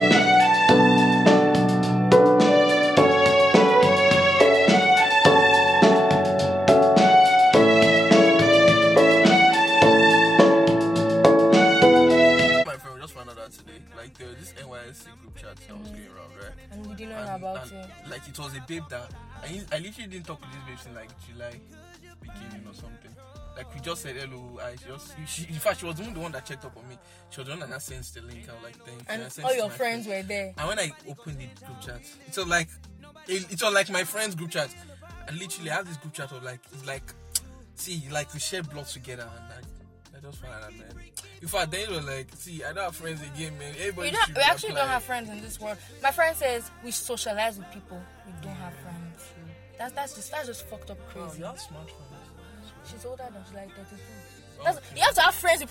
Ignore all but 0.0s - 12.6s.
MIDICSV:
0, 0, Header, 1, 5, 480
1, 0, Start_track
1, 0, Key_signature, 3, "minor"
1, 0, Tempo, 571048
1, 576, Time_signature, 4, 2, 24, 8
1, 10631, End_track
2, 0, Start_track
2, 0, Title_t, "Violin section"
2, 0, Program_c, 0, 48
2, 0, Note_on_c, 0, 76, 78
2, 104, Note_off_c, 0, 76, 0
2, 118, Note_on_c, 0, 78, 80
2, 342, Note_on_c, 0, 81, 83
2, 347, Note_off_c, 0, 78, 0
2, 1299, Note_off_c, 0, 81, 0
2, 2030, Note_on_c, 0, 74, 71
2, 2470, Note_off_c, 0, 74, 0
2, 2506, Note_on_c, 0, 73, 78
2, 2981, Note_off_c, 0, 73, 0
2, 2984, Note_on_c, 0, 71, 79
2, 3220, Note_off_c, 0, 71, 0
2, 3232, Note_on_c, 0, 73, 83
2, 3704, Note_off_c, 0, 73, 0
2, 3709, Note_on_c, 0, 76, 74
2, 3942, Note_off_c, 0, 76, 0
2, 3955, Note_on_c, 0, 78, 79
2, 4185, Note_off_c, 0, 78, 0
2, 4199, Note_on_c, 0, 81, 94
2, 5147, Note_off_c, 0, 81, 0
2, 5871, Note_on_c, 0, 78, 73
2, 6310, Note_off_c, 0, 78, 0
2, 6353, Note_on_c, 0, 76, 76
2, 6825, Note_off_c, 0, 76, 0
2, 6836, Note_on_c, 0, 73, 77
2, 7050, Note_off_c, 0, 73, 0
2, 7074, Note_on_c, 0, 74, 78
2, 7512, Note_off_c, 0, 74, 0
2, 7553, Note_on_c, 0, 76, 79
2, 7769, Note_off_c, 0, 76, 0
2, 7792, Note_on_c, 0, 78, 88
2, 8008, Note_off_c, 0, 78, 0
2, 8031, Note_on_c, 0, 81, 91
2, 8950, Note_off_c, 0, 81, 0
2, 9705, Note_on_c, 0, 78, 95
2, 10147, Note_off_c, 0, 78, 0
2, 10185, Note_on_c, 0, 76, 86
2, 10631, Note_off_c, 0, 76, 0
2, 10631, End_track
3, 0, Start_track
3, 0, Title_t, "Upright piano"
3, 0, Program_c, 1, 0
3, 0, Control_c, 1, 64, 127
3, 0, Note_on_c, 1, 47, 51
3, 0, Note_on_c, 1, 62, 57
3, 0, Note_on_c, 1, 66, 52
3, 0, Note_on_c, 1, 69, 47
3, 0, Note_on_c, 1, 71, 68
3, 0, Note_on_c, 1, 74, 56
3, 474, Note_off_c, 1, 62, 0
3, 474, Note_off_c, 1, 66, 0
3, 476, Note_off_c, 1, 69, 0
3, 476, Note_off_c, 1, 74, 0
3, 580, Note_on_c, 1, 62, 67
3, 580, Note_on_c, 1, 66, 60
3, 583, Note_off_c, 1, 47, 0
3, 583, Note_on_c, 1, 47, 58
3, 584, Note_on_c, 1, 69, 61
3, 587, Note_off_c, 1, 71, 0
3, 587, Note_on_c, 1, 71, 69
3, 990, Note_off_c, 1, 62, 0
3, 990, Note_off_c, 1, 66, 0
3, 992, Note_off_c, 1, 69, 0
3, 993, Note_off_c, 1, 71, 0
3, 1056, Note_on_c, 1, 62, 73
3, 1062, Note_on_c, 1, 66, 72
3, 1062, Note_on_c, 1, 69, 69
3, 1063, Note_on_c, 1, 74, 83
3, 1266, Note_off_c, 1, 47, 0
3, 1673, Note_off_c, 1, 62, 0
3, 1676, Note_off_c, 1, 66, 0
3, 1677, Note_off_c, 1, 69, 0
3, 1677, Note_off_c, 1, 74, 0
3, 1777, Note_on_c, 1, 66, 66
3, 1778, Note_on_c, 1, 61, 51
3, 1781, Note_on_c, 1, 69, 59
3, 1781, Note_on_c, 1, 71, 83
3, 1831, Note_off_c, 1, 61, 0
3, 1832, Note_on_c, 1, 62, 70
3, 2394, Note_off_c, 1, 66, 0
3, 2396, Note_off_c, 1, 69, 0
3, 2396, Note_off_c, 1, 71, 0
3, 2422, Note_off_c, 1, 62, 0
3, 2497, Note_on_c, 1, 61, 67
3, 2499, Note_on_c, 1, 66, 62
3, 2500, Note_on_c, 1, 69, 61
3, 2501, Note_on_c, 1, 73, 68
3, 2508, Control_c, 1, 64, 0
3, 2657, Control_c, 1, 64, 127
3, 2908, Note_off_c, 1, 61, 0
3, 2909, Note_off_c, 1, 66, 0
3, 2910, Note_off_c, 1, 69, 0
3, 2910, Note_off_c, 1, 73, 0
3, 2977, Note_on_c, 1, 61, 65
3, 2980, Note_on_c, 1, 66, 62
3, 2981, Note_on_c, 1, 69, 61
3, 2983, Note_on_c, 1, 73, 65
3, 3594, Note_off_c, 1, 61, 0
3, 3595, Note_off_c, 1, 66, 0
3, 3596, Note_off_c, 1, 69, 0
3, 3597, Note_off_c, 1, 73, 0
3, 3696, Note_on_c, 1, 61, 56
3, 3698, Note_on_c, 1, 66, 52
3, 3702, Note_on_c, 1, 69, 54
3, 3704, Note_on_c, 1, 73, 63
3, 4314, Note_off_c, 1, 61, 0
3, 4315, Note_off_c, 1, 66, 0
3, 4316, Note_off_c, 1, 69, 0
3, 4317, Note_off_c, 1, 73, 0
3, 4414, Note_on_c, 1, 61, 69
3, 4418, Note_on_c, 1, 66, 62
3, 4419, Note_on_c, 1, 69, 62
3, 4422, Note_on_c, 1, 73, 73
3, 4827, Note_off_c, 1, 61, 0
3, 4829, Note_off_c, 1, 66, 0
3, 4829, Note_off_c, 1, 69, 0
3, 4831, Note_off_c, 1, 73, 0
3, 4889, Note_on_c, 1, 61, 74
3, 4894, Note_on_c, 1, 66, 69
3, 4895, Note_on_c, 1, 69, 69
3, 4898, Note_on_c, 1, 76, 81
3, 5510, Note_off_c, 1, 61, 0
3, 5513, Note_off_c, 1, 66, 0
3, 5513, Note_off_c, 1, 69, 0
3, 5515, Note_off_c, 1, 76, 0
3, 5616, Note_on_c, 1, 61, 69
3, 5617, Note_on_c, 1, 66, 63
3, 5620, Note_on_c, 1, 76, 80
3, 5621, Note_on_c, 1, 69, 56
3, 6233, Note_off_c, 1, 61, 0
3, 6234, Note_off_c, 1, 66, 0
3, 6236, Note_off_c, 1, 69, 0
3, 6236, Note_off_c, 1, 76, 0
3, 6334, Note_on_c, 1, 61, 66
3, 6337, Note_on_c, 1, 64, 56
3, 6337, Note_on_c, 1, 69, 59
3, 6338, Note_on_c, 1, 45, 55
3, 6341, Note_on_c, 1, 73, 70
3, 6347, Control_c, 1, 64, 0
3, 6495, Control_c, 1, 64, 127
3, 6747, Note_off_c, 1, 61, 0
3, 6748, Note_off_c, 1, 64, 0
3, 6748, Note_off_c, 1, 69, 0
3, 6750, Note_off_c, 1, 73, 0
3, 6816, Note_on_c, 1, 49, 65
3, 6816, Note_on_c, 1, 64, 56
3, 6819, Note_on_c, 1, 69, 55
3, 6820, Note_on_c, 1, 76, 66
3, 7024, Note_off_c, 1, 45, 0
3, 7433, Note_off_c, 1, 49, 0
3, 7434, Note_off_c, 1, 64, 0
3, 7435, Note_off_c, 1, 69, 0
3, 7436, Note_off_c, 1, 76, 0
3, 7528, Note_on_c, 1, 61, 53
3, 7531, Note_on_c, 1, 64, 53
3, 7532, Note_on_c, 1, 69, 52
3, 7535, Note_on_c, 1, 73, 63
3, 8150, Note_off_c, 1, 61, 0
3, 8151, Note_off_c, 1, 64, 0
3, 8152, Note_off_c, 1, 69, 0
3, 8153, Note_off_c, 1, 73, 0
3, 8248, Note_on_c, 1, 61, 68
3, 8248, Note_on_c, 1, 64, 58
3, 8250, Note_on_c, 1, 45, 62
3, 8252, Note_on_c, 1, 69, 56
3, 8257, Note_on_c, 1, 73, 71
3, 8664, Note_off_c, 1, 61, 0
3, 8664, Note_off_c, 1, 64, 0
3, 8666, Note_off_c, 1, 69, 0
3, 8669, Note_off_c, 1, 73, 0
3, 8731, Note_on_c, 1, 64, 70
3, 8732, Note_on_c, 1, 61, 80
3, 8735, Note_on_c, 1, 69, 70
3, 8737, Note_on_c, 1, 73, 82
3, 8939, Note_off_c, 1, 45, 0
3, 9351, Note_off_c, 1, 64, 0
3, 9352, Note_off_c, 1, 61, 0
3, 9353, Note_off_c, 1, 69, 0
3, 9354, Note_off_c, 1, 73, 0
3, 9447, Note_on_c, 1, 61, 72
3, 9449, Note_on_c, 1, 64, 66
3, 9452, Note_on_c, 1, 69, 60
3, 9453, Note_on_c, 1, 73, 81
3, 9917, Note_off_c, 1, 64, 0
3, 9929, Note_on_c, 1, 64, 66
3, 9932, Note_off_c, 1, 61, 0
3, 9932, Note_on_c, 1, 59, 70
3, 9933, Note_on_c, 1, 52, 58
3, 9934, Note_on_c, 1, 68, 69
3, 9935, Note_off_c, 1, 69, 0
3, 9935, Note_off_c, 1, 73, 0
3, 9937, Note_on_c, 1, 71, 83
3, 9949, Control_c, 1, 64, 0
3, 10088, Control_c, 1, 64, 127
3, 10551, Note_off_c, 1, 64, 0
3, 10552, Note_off_c, 1, 59, 0
3, 10553, Note_off_c, 1, 68, 0
3, 10555, Note_off_c, 1, 71, 0
3, 10621, Note_off_c, 1, 52, 0
3, 10631, End_track
4, 0, Start_track
4, 0, Title_t, "Fingered electric bass"
4, 0, Program_c, 2, 33
4, 0, Note_on_c, 2, 35, 87
4, 544, Note_off_c, 2, 35, 0
4, 582, Note_on_c, 2, 35, 103
4, 1265, Note_off_c, 2, 35, 0
4, 1300, Note_on_c, 2, 35, 85
4, 1521, Note_off_c, 2, 35, 0
4, 1544, Note_on_c, 2, 35, 82
4, 2466, Note_off_c, 2, 35, 0
4, 2495, Note_on_c, 2, 30, 86
4, 3182, Note_off_c, 2, 30, 0
4, 3215, Note_on_c, 2, 30, 83
4, 3439, Note_off_c, 2, 30, 0
4, 3455, Note_on_c, 2, 30, 92
4, 4382, Note_off_c, 2, 30, 0
4, 4414, Note_on_c, 2, 30, 102
4, 5101, Note_off_c, 2, 30, 0
4, 5131, Note_on_c, 2, 30, 80
4, 5357, Note_off_c, 2, 30, 0
4, 5381, Note_on_c, 2, 30, 86
4, 6305, Note_off_c, 2, 30, 0
4, 6333, Note_on_c, 2, 33, 91
4, 7021, Note_off_c, 2, 33, 0
4, 7056, Note_on_c, 2, 33, 73
4, 7279, Note_off_c, 2, 33, 0
4, 7296, Note_on_c, 2, 33, 91
4, 8222, Note_off_c, 2, 33, 0
4, 8255, Note_on_c, 2, 33, 100
4, 8942, Note_off_c, 2, 33, 0
4, 8972, Note_on_c, 2, 33, 73
4, 9197, Note_off_c, 2, 33, 0
4, 9211, Note_on_c, 2, 33, 90
4, 9900, Note_off_c, 2, 33, 0
4, 9933, Note_on_c, 2, 28, 83
4, 10631, Note_off_c, 2, 28, 0
4, 10631, End_track
5, 0, Start_track
5, 0, Title_t, "Drums"
5, 91, Note_on_c, 9, 38, 92
5, 175, Note_off_c, 9, 38, 0
5, 337, Note_on_c, 9, 42, 58
5, 421, Note_off_c, 9, 42, 0
5, 456, Note_on_c, 9, 42, 44
5, 540, Note_off_c, 9, 42, 0
5, 577, Note_on_c, 9, 42, 73
5, 579, Note_on_c, 9, 36, 98
5, 661, Note_off_c, 9, 42, 0
5, 663, Note_off_c, 9, 36, 0
5, 822, Note_on_c, 9, 42, 62
5, 907, Note_off_c, 9, 42, 0
5, 941, Note_on_c, 9, 42, 32
5, 1025, Note_off_c, 9, 42, 0
5, 1061, Note_on_c, 9, 38, 90
5, 1145, Note_off_c, 9, 38, 0
5, 1300, Note_on_c, 9, 36, 71
5, 1303, Note_on_c, 9, 42, 54
5, 1384, Note_off_c, 9, 36, 0
5, 1387, Note_off_c, 9, 42, 0
5, 1418, Note_on_c, 9, 42, 50
5, 1502, Note_off_c, 9, 42, 0
5, 1538, Note_on_c, 9, 42, 60
5, 1622, Note_off_c, 9, 42, 0
5, 1779, Note_on_c, 9, 36, 78
5, 1782, Note_on_c, 9, 42, 64
5, 1863, Note_off_c, 9, 36, 0
5, 1866, Note_off_c, 9, 42, 0
5, 1897, Note_on_c, 9, 42, 37
5, 1981, Note_off_c, 9, 42, 0
5, 2015, Note_on_c, 9, 38, 96
5, 2099, Note_off_c, 9, 38, 0
5, 2262, Note_on_c, 9, 42, 62
5, 2346, Note_off_c, 9, 42, 0
5, 2378, Note_on_c, 9, 42, 45
5, 2462, Note_off_c, 9, 42, 0
5, 2494, Note_on_c, 9, 42, 71
5, 2498, Note_on_c, 9, 36, 100
5, 2578, Note_off_c, 9, 42, 0
5, 2582, Note_off_c, 9, 36, 0
5, 2616, Note_on_c, 9, 42, 29
5, 2700, Note_off_c, 9, 42, 0
5, 2738, Note_on_c, 9, 42, 67
5, 2739, Note_on_c, 9, 36, 80
5, 2822, Note_off_c, 9, 42, 0
5, 2823, Note_off_c, 9, 36, 0
5, 2855, Note_on_c, 9, 42, 36
5, 2939, Note_off_c, 9, 42, 0
5, 2977, Note_on_c, 9, 38, 94
5, 3061, Note_off_c, 9, 38, 0
5, 3096, Note_on_c, 9, 42, 29
5, 3180, Note_off_c, 9, 42, 0
5, 3216, Note_on_c, 9, 42, 55
5, 3217, Note_on_c, 9, 36, 64
5, 3300, Note_off_c, 9, 42, 0
5, 3301, Note_off_c, 9, 36, 0
5, 3333, Note_on_c, 9, 42, 48
5, 3417, Note_off_c, 9, 42, 0
5, 3457, Note_on_c, 9, 36, 86
5, 3458, Note_on_c, 9, 42, 61
5, 3541, Note_off_c, 9, 36, 0
5, 3542, Note_off_c, 9, 42, 0
5, 3700, Note_on_c, 9, 42, 66
5, 3784, Note_off_c, 9, 42, 0
5, 3819, Note_on_c, 9, 42, 41
5, 3903, Note_off_c, 9, 42, 0
5, 3934, Note_on_c, 9, 38, 90
5, 4018, Note_off_c, 9, 38, 0
5, 4053, Note_on_c, 9, 42, 29
5, 4137, Note_off_c, 9, 42, 0
5, 4177, Note_on_c, 9, 42, 65
5, 4261, Note_off_c, 9, 42, 0
5, 4291, Note_on_c, 9, 42, 42
5, 4375, Note_off_c, 9, 42, 0
5, 4410, Note_on_c, 9, 42, 77
5, 4414, Note_on_c, 9, 36, 101
5, 4494, Note_off_c, 9, 42, 0
5, 4498, Note_off_c, 9, 36, 0
5, 4531, Note_on_c, 9, 42, 30
5, 4616, Note_off_c, 9, 42, 0
5, 4655, Note_on_c, 9, 42, 69
5, 4739, Note_off_c, 9, 42, 0
5, 4770, Note_on_c, 9, 42, 34
5, 4854, Note_off_c, 9, 42, 0
5, 4894, Note_on_c, 9, 38, 89
5, 4978, Note_off_c, 9, 38, 0
5, 5009, Note_on_c, 9, 42, 31
5, 5093, Note_off_c, 9, 42, 0
5, 5133, Note_on_c, 9, 36, 69
5, 5133, Note_on_c, 9, 42, 51
5, 5217, Note_off_c, 9, 36, 0
5, 5217, Note_off_c, 9, 42, 0
5, 5252, Note_on_c, 9, 42, 45
5, 5336, Note_off_c, 9, 42, 0
5, 5373, Note_on_c, 9, 42, 63
5, 5457, Note_off_c, 9, 42, 0
5, 5614, Note_on_c, 9, 36, 83
5, 5619, Note_on_c, 9, 42, 70
5, 5698, Note_off_c, 9, 36, 0
5, 5703, Note_off_c, 9, 42, 0
5, 5735, Note_on_c, 9, 42, 37
5, 5819, Note_off_c, 9, 42, 0
5, 5854, Note_on_c, 9, 38, 88
5, 5938, Note_off_c, 9, 38, 0
5, 6098, Note_on_c, 9, 42, 65
5, 6182, Note_off_c, 9, 42, 0
5, 6211, Note_on_c, 9, 42, 44
5, 6296, Note_off_c, 9, 42, 0
5, 6331, Note_on_c, 9, 42, 73
5, 6335, Note_on_c, 9, 36, 100
5, 6415, Note_off_c, 9, 42, 0
5, 6419, Note_off_c, 9, 36, 0
5, 6575, Note_on_c, 9, 42, 67
5, 6576, Note_on_c, 9, 36, 84
5, 6659, Note_off_c, 9, 42, 0
5, 6660, Note_off_c, 9, 36, 0
5, 6691, Note_on_c, 9, 42, 34
5, 6775, Note_off_c, 9, 42, 0
5, 6817, Note_on_c, 9, 38, 94
5, 6901, Note_off_c, 9, 38, 0
5, 6935, Note_on_c, 9, 42, 27
5, 7019, Note_off_c, 9, 42, 0
5, 7054, Note_on_c, 9, 36, 74
5, 7057, Note_on_c, 9, 42, 53
5, 7139, Note_off_c, 9, 36, 0
5, 7141, Note_off_c, 9, 42, 0
5, 7173, Note_on_c, 9, 42, 49
5, 7257, Note_off_c, 9, 42, 0
5, 7295, Note_on_c, 9, 36, 90
5, 7298, Note_on_c, 9, 42, 65
5, 7379, Note_off_c, 9, 36, 0
5, 7382, Note_off_c, 9, 42, 0
5, 7413, Note_on_c, 9, 42, 32
5, 7497, Note_off_c, 9, 42, 0
5, 7542, Note_on_c, 9, 42, 63
5, 7626, Note_off_c, 9, 42, 0
5, 7657, Note_on_c, 9, 42, 42
5, 7741, Note_off_c, 9, 42, 0
5, 7774, Note_on_c, 9, 38, 96
5, 7858, Note_off_c, 9, 38, 0
5, 8013, Note_on_c, 9, 42, 69
5, 8098, Note_off_c, 9, 42, 0
5, 8132, Note_on_c, 9, 42, 48
5, 8216, Note_off_c, 9, 42, 0
5, 8253, Note_on_c, 9, 36, 99
5, 8254, Note_on_c, 9, 42, 71
5, 8337, Note_off_c, 9, 36, 0
5, 8338, Note_off_c, 9, 42, 0
5, 8493, Note_on_c, 9, 42, 69
5, 8577, Note_off_c, 9, 42, 0
5, 8612, Note_on_c, 9, 42, 34
5, 8696, Note_off_c, 9, 42, 0
5, 8731, Note_on_c, 9, 38, 85
5, 8815, Note_off_c, 9, 38, 0
5, 8971, Note_on_c, 9, 42, 54
5, 8972, Note_on_c, 9, 36, 72
5, 9055, Note_off_c, 9, 42, 0
5, 9056, Note_off_c, 9, 36, 0
5, 9084, Note_on_c, 9, 42, 48
5, 9168, Note_off_c, 9, 42, 0
5, 9210, Note_on_c, 9, 42, 64
5, 9294, Note_off_c, 9, 42, 0
5, 9327, Note_on_c, 9, 42, 34
5, 9411, Note_off_c, 9, 42, 0
5, 9453, Note_on_c, 9, 36, 75
5, 9455, Note_on_c, 9, 42, 64
5, 9537, Note_off_c, 9, 36, 0
5, 9539, Note_off_c, 9, 42, 0
5, 9573, Note_on_c, 9, 42, 39
5, 9657, Note_off_c, 9, 42, 0
5, 9689, Note_on_c, 9, 38, 100
5, 9773, Note_off_c, 9, 38, 0
5, 9934, Note_on_c, 9, 36, 84
5, 9935, Note_on_c, 9, 42, 66
5, 10018, Note_off_c, 9, 36, 0
5, 10019, Note_off_c, 9, 42, 0
5, 10052, Note_on_c, 9, 42, 50
5, 10136, Note_off_c, 9, 42, 0
5, 10171, Note_on_c, 9, 42, 75
5, 10256, Note_off_c, 9, 42, 0
5, 10290, Note_on_c, 9, 42, 30
5, 10374, Note_off_c, 9, 42, 0
5, 10414, Note_on_c, 9, 42, 74
5, 10416, Note_on_c, 9, 36, 90
5, 10498, Note_off_c, 9, 42, 0
5, 10500, Note_off_c, 9, 36, 0
5, 10532, Note_on_c, 9, 42, 34
5, 10616, Note_off_c, 9, 42, 0
5, 10631, End_track
0, 0, End_of_file